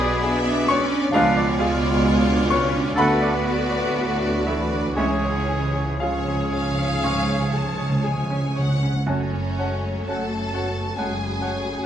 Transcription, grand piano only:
0.00 1.08 B1 loud
0.00 0.14 G#4 medium
0.00 0.65 B4 medium
0.00 0.70 C#5 medium
0.00 1.15 D5 medium
0.00 0.65 G#5 medium
0.00 0.65 B5 loud
0.00 0.68 C#6 loud
0.23 0.59 G#4 medium
0.47 0.82 D4 medium
0.68 1.05 B4 medium
0.68 1.11 C#5 medium
0.68 1.10 C#6 loud
0.92 1.14 D4 medium
1.14 2.94 C#2 medium
1.14 1.56 F4 medium
1.14 1.35 D5 medium
1.14 1.56 F5 loud
1.37 1.73 D5 medium
1.59 1.95 F4 medium
1.59 2.48 G#4 medium
1.59 2.47 F5 medium
1.59 2.47 G#5 medium
1.81 2.18 D5 medium
2.05 2.41 F4 medium
2.27 2.64 D4 medium
2.50 2.88 B4 medium
2.50 2.95 C#5 medium
2.50 2.94 C#6 loud
2.74 2.98 D4 medium
2.98 4.93 D2 medium
2.98 4.43 B4 medium
2.98 4.42 F#5 medium
2.98 4.42 B5 loud
3.22 3.61 D5 medium
3.46 3.85 F#4 medium
3.71 4.11 D5 medium
3.96 4.36 F#4 medium
4.21 4.61 D4 medium
4.47 4.94 E4 medium
4.47 4.88 A4 medium
4.47 4.94 E5 medium
4.73 4.97 D4 medium
4.98 7.00 C#2 medium
4.98 5.96 E4 medium
4.98 5.21 C#5 medium
4.98 5.96 E5 medium
5.23 5.63 C#5 medium
5.49 5.89 G#4 medium
5.74 6.01 C#5 medium
6.00 8.54 F4 medium
6.00 6.42 G#4 medium
6.00 6.51 C#5 soft
6.00 8.53 F5 medium
6.28 6.68 C#4 soft
6.52 6.94 C#5 medium
6.79 7.19 C#4 soft
7.04 7.44 G#2 medium
7.29 7.69 C#5 medium
7.53 7.95 G#4 medium
7.78 8.20 C#5 medium
8.04 8.46 G#4 medium
8.30 8.72 C#4 medium
8.56 8.97 C#5 medium
8.83 9.07 C#4 medium
9.06 9.56 F#2 medium
9.58 10.04 F#4 soft
9.58 10.05 C#5 medium
10.09 10.50 A3 soft
10.09 10.50 F#4 soft
10.09 10.50 C#5 soft
10.54 10.93 F#4 soft
10.54 10.93 C#5 medium
10.98 11.40 C#2 medium
11.42 11.81 F#4 soft
11.42 11.81 C#5 medium

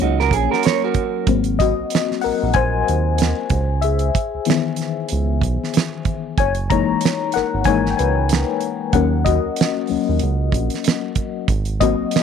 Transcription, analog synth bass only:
0.02 0.30 C#2 medium
0.32 0.48 A#1 loud
1.28 1.73 G#1 loud
1.80 1.84 A#1 soft
2.25 2.32 A#1 soft
2.43 2.84 A#1 medium
2.89 3.34 D#2 medium
3.51 4.11 C#2 loud
4.34 4.39 C#2 soft
5.12 5.40 C#2 loud
5.43 5.59 B1 loud
6.39 6.84 F#1 loud
6.90 6.95 G#1 soft
7.36 7.42 G#1 soft
7.54 7.94 G#1 medium
8.00 8.44 C#2 loud
8.94 9.40 D#2 loud
9.45 9.50 D#2 soft
9.91 9.98 D#2 soft
10.09 10.21 D#2 medium
10.23 10.51 C#2 medium
10.53 10.69 A#1 loud
11.49 11.95 G#1 loud
12.00 12.05 A#1 soft

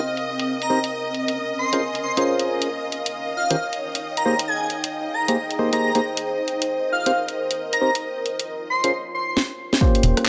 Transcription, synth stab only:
0.70 0.79 C4 medium
0.70 0.79 D#4 medium
0.70 0.79 G4 medium
0.70 0.79 A#4 medium
0.70 0.79 C5 medium
1.73 1.81 C#4 medium
1.73 1.81 F4 medium
1.73 1.81 G#4 medium
1.73 1.81 A#4 medium
1.73 1.81 C5 medium
2.17 2.69 C#4 medium
2.17 2.69 F4 medium
2.17 2.69 G#4 medium
2.17 2.69 A#4 medium
2.17 2.69 C5 medium
3.50 3.56 D#3 medium
3.50 3.56 C#4 medium
3.50 3.56 F4 medium
3.50 3.56 G4 medium
3.50 3.56 A#4 medium
3.50 3.56 C5 loud
4.25 4.34 A#3 medium
4.25 4.34 D#4 medium
4.25 4.34 G4 medium
4.25 4.34 G#4 medium
4.25 4.34 C5 medium
5.28 5.37 A#3 medium
5.28 5.37 D#4 medium
5.28 5.37 G4 medium
5.28 5.37 G#4 medium
5.28 5.37 C5 medium
5.59 5.71 A#3 medium
5.59 5.71 D#4 medium
5.59 5.71 G4 medium
5.59 5.71 G#4 medium
5.59 5.71 C5 medium
5.73 5.92 A#3 medium
5.73 5.92 D#4 medium
5.73 5.92 G4 medium
5.73 5.92 G#4 medium
5.73 5.92 C5 medium
5.95 6.00 A#3 loud
5.95 6.00 D#4 medium
5.95 6.00 G4 medium
5.95 6.00 G#4 medium
5.95 6.00 C5 loud
7.06 7.12 C4 medium
7.06 7.11 D#4 medium
7.06 7.12 G4 medium
7.06 7.11 A#4 medium
7.06 7.11 C5 loud
7.81 7.90 C4 medium
7.81 7.90 D#4 medium
7.81 7.90 G4 medium
7.81 7.90 A#4 medium
7.81 7.90 C5 medium
8.84 8.92 C#4 medium
8.84 8.92 F4 medium
8.84 8.92 G#4 medium
8.84 8.92 A#4 medium
8.84 8.92 C5 medium
9.81 10.29 A#3 loud
9.81 10.29 C#4 medium
9.81 10.29 F4 medium
9.81 10.29 G4 medium
9.81 10.29 C5 loud

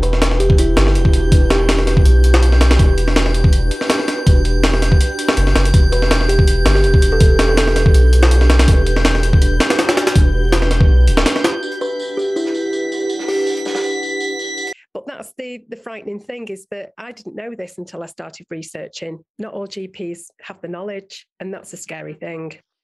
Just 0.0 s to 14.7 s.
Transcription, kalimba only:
0.03 0.31 B4 medium
0.40 0.57 G4 medium
0.59 0.81 E4 medium
1.50 2.02 G4 medium
5.92 6.20 B4 medium
6.29 6.45 G4 medium
6.75 6.97 G4 medium
7.12 7.47 A4 medium
7.49 7.54 A4 medium
7.57 7.64 A4 medium
11.81 12.09 B4 medium
12.17 12.34 G4 medium
12.36 12.59 E4 medium
13.28 13.80 G4 medium

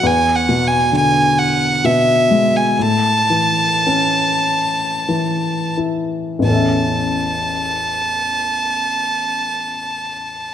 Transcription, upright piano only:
0.03 2.74 E2 soft
0.49 1.83 B2 soft
0.92 2.74 D3 soft
1.84 2.76 B2 soft
2.31 2.77 G#3 soft
2.79 6.42 A2 soft
3.30 5.07 E3 soft
3.87 6.42 C#4 soft
5.09 6.42 E3 soft
5.77 6.44 E4 soft
6.39 10.53 A1 soft
6.39 10.53 E2 soft
6.44 10.53 E3 soft
6.44 10.53 C#4 soft
6.50 10.53 A4 soft
6.50 10.53 E5 soft

